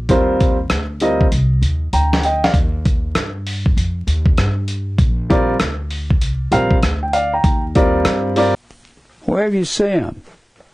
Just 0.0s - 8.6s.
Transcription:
0.09 0.67 D#2 loud
0.09 0.56 G3 medium
0.09 0.56 C4 medium
0.09 0.56 F4 medium
0.09 0.56 A#4 medium
0.09 0.56 C5 medium
0.09 kick medium
0.09 closed hi-hat medium
0.40 kick medium
0.40 closed hi-hat medium
0.70 1.28 D2 medium
0.70 cross-stick loud
0.70 closed hi-hat medium
1.00 1.25 G3 medium
1.00 1.25 C4 medium
1.00 1.25 F4 medium
1.00 1.26 A#4 medium
1.00 1.26 D#5 medium
1.00 closed hi-hat medium
1.21 kick medium
1.32 1.61 C2 medium
1.32 closed hi-hat loud
1.62 1.91 D#2 medium
1.62 closed hi-hat medium
1.93 2.51 D2 medium
1.93 2.22 G5 soft
1.93 2.22 A#5 medium
1.93 closed hi-hat medium
2.13 snare medium
2.23 2.43 D#5 medium
2.23 2.42 G5 medium
2.23 closed hi-hat medium
2.44 2.55 D5 soft
2.44 2.54 F5 medium
2.44 snare medium
2.54 3.12 D#2 loud
2.54 kick loud
2.54 closed hi-hat medium
2.85 kick medium
2.85 closed hi-hat medium
3.15 3.73 G2 medium
3.15 cross-stick loud
3.15 closed hi-hat loud
3.47 open hi-hat medium
3.66 kick medium
3.77 4.06 F2 medium
3.77 closed hi-hat loud
4.07 4.36 D#2 medium
4.07 closed hi-hat medium
4.26 kick medium
4.38 4.96 G2 loud
4.38 cross-stick loud
4.38 closed hi-hat medium
4.68 closed hi-hat medium
4.99 5.57 A#1 loud
4.99 kick loud
4.99 closed hi-hat medium
5.30 5.54 G3 medium
5.30 5.54 C4 medium
5.30 5.54 F4 medium
5.30 5.54 A#4 medium
5.30 5.54 D5 medium
5.30 kick loud
5.30 closed hi-hat medium
5.60 6.21 D2 medium
5.60 cross-stick loud
5.60 closed hi-hat loud
5.91 open hi-hat medium
6.11 kick medium
6.21 6.50 C2 medium
6.21 closed hi-hat loud
6.51 6.81 A#1 loud
6.51 6.76 G3 medium
6.51 6.76 C4 medium
6.51 6.76 F4 medium
6.51 6.76 A#4 medium
6.51 6.76 F5 medium
6.51 closed hi-hat medium
6.71 kick medium
6.83 7.41 D2 medium
6.83 cross-stick loud
6.83 closed hi-hat medium
7.03 7.13 G5 medium
7.13 7.32 D5 medium
7.13 7.32 F5 medium
7.13 closed hi-hat medium
7.33 7.62 G5 medium
7.33 7.62 A#5 medium
7.44 8.02 D#2 loud
7.44 kick medium
7.44 closed hi-hat medium
7.75 8.35 G3 medium
7.75 8.35 C4 medium
7.75 8.36 F4 medium
7.75 8.36 A#4 medium
7.75 8.36 D5 medium
7.75 kick medium
7.75 closed hi-hat medium
8.05 8.55 G2 medium
8.05 cross-stick loud
8.05 closed hi-hat loud
8.36 8.55 G3 medium
8.36 8.55 C4 medium
8.36 8.55 F4 medium
8.36 8.55 A#4 medium
8.36 8.55 D5 medium
8.36 open hi-hat medium

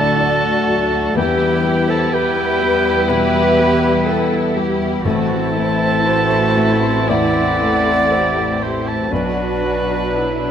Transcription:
0.00 1.14 D2 medium
0.00 1.20 A2 medium
0.00 1.15 D3 medium
0.00 0.49 F#3 medium
0.00 0.91 A3 medium
0.00 1.13 A3 medium
0.00 1.14 A3 medium
0.00 1.20 A3 medium
0.00 0.91 D4 medium
0.00 1.14 D4 medium
0.00 0.21 E4 medium
0.00 1.13 F#4 medium
0.00 1.18 A4 loud
0.00 1.21 A4 medium
0.00 0.21 D5 medium
0.00 0.42 D5 medium
0.00 1.17 D5 loud
0.00 1.21 F#5 medium
0.00 1.17 A5 loud
0.00 0.19 D6 medium
0.20 1.17 F#4 medium
0.20 0.98 D5 medium
0.20 1.21 D6 medium
0.43 1.20 D5 medium
0.67 1.17 F#3 medium
0.67 1.20 F#4 medium
0.92 1.20 D4 medium
1.15 3.06 E2 medium
1.15 5.01 E2 medium
1.15 5.05 E3 medium
1.15 5.04 G3 medium
1.15 5.05 G3 medium
1.15 5.00 B3 medium
1.15 5.01 B3 medium
1.15 5.01 E4 medium
1.15 1.88 G4 medium
1.15 2.11 G4 medium
1.15 1.89 B4 loud
1.15 1.92 G5 loud
1.40 5.30 E4 medium
1.63 4.81 G3 medium
1.63 2.42 G3 medium
1.87 2.35 G4 medium
1.87 2.14 A4 loud
1.87 2.11 C5 medium
1.87 2.15 A5 loud
2.12 3.11 G4 medium
2.12 3.11 B4 loud
2.12 4.56 B4 medium
2.12 2.90 B4 medium
2.12 3.08 B4 medium
2.12 3.11 G5 loud
2.36 4.32 G4 medium
2.60 3.39 G3 medium
2.60 3.09 G5 medium
2.85 3.34 B5 medium
3.09 3.88 B2 medium
3.09 4.08 G4 loud
3.09 4.56 B4 loud
3.09 4.56 E5 medium
3.09 3.58 G5 medium
3.35 3.83 B5 medium
3.59 4.37 G3 medium
3.59 4.07 G5 medium
3.84 5.09 B5 medium
4.08 4.57 A4 medium
4.08 4.85 B4 medium
4.08 5.09 G5 medium
4.33 5.09 G4 medium
4.57 5.05 G3 medium
4.57 5.05 G4 medium
4.57 5.09 B4 medium
4.82 5.09 G3 medium
5.04 9.07 A1 medium
5.04 7.04 A1 medium
5.04 6.51 A2 medium
5.04 8.95 A2 medium
5.04 9.07 E3 medium
5.04 5.27 A3 medium
5.04 9.07 A3 medium
5.04 9.11 C4 medium
5.04 9.07 E4 medium
5.04 5.54 F#4 medium
5.04 7.10 A4 loud
5.04 7.13 C5 loud
5.04 7.11 A5 loud
5.30 9.15 E3 medium
5.30 5.54 C4 medium
5.54 5.78 A3 medium
5.54 8.85 A3 medium
5.54 6.34 A3 medium
5.54 6.02 E4 medium
5.79 6.04 C4 medium
5.79 9.15 E4 medium
6.03 6.28 A3 medium
6.03 7.09 F#4 medium
6.03 6.87 C5 medium
6.03 8.61 C5 medium
6.28 6.55 C4 medium
6.28 8.35 A4 medium
6.55 6.82 A3 medium
6.55 7.40 A3 medium
6.55 7.08 E5 medium
6.82 7.08 C4 medium
6.82 7.35 C6 medium
7.08 7.91 E2 medium
7.08 7.32 A3 medium
7.08 7.61 E4 medium
7.08 8.61 D5 loud
7.08 8.64 D5 loud
7.08 7.60 E5 medium
7.08 8.61 F#5 loud
7.36 7.61 C4 medium
7.36 7.86 C6 medium
7.61 8.41 A3 medium
7.61 7.86 A3 medium
7.61 8.11 A4 medium
7.61 8.11 E5 medium
7.86 8.11 C4 medium
7.86 9.16 C6 medium
8.11 8.36 A3 medium
8.11 9.12 G4 medium
8.11 8.91 C5 medium
8.11 9.16 E5 medium
8.36 8.61 C4 medium
8.36 9.15 A4 medium
8.60 8.85 A3 medium
8.60 9.11 A3 soft
8.60 8.89 C5 medium
8.60 9.15 C5 medium
8.60 8.89 C5 medium
8.60 8.85 E5 medium
8.86 9.15 A3 medium
8.86 9.11 C4 medium
8.86 9.13 A4 medium
8.86 9.13 C5 medium
8.86 9.12 A5 medium
9.11 10.51 B1 medium
9.11 10.51 B2 medium
9.11 10.51 F#3 medium
9.11 9.34 B3 medium
9.11 10.51 D4 medium
9.11 10.09 F#4 medium
9.11 10.51 B4 medium
9.11 10.51 B4 loud
9.11 10.51 D5 loud
9.35 9.59 B3 medium
9.60 10.41 F#3 medium
9.60 9.84 B3 medium
9.85 10.08 B3 medium
9.85 10.51 D4 soft
10.10 10.35 B3 medium
10.10 10.51 E4 medium
10.10 10.51 D5 soft
10.36 10.51 B3 medium

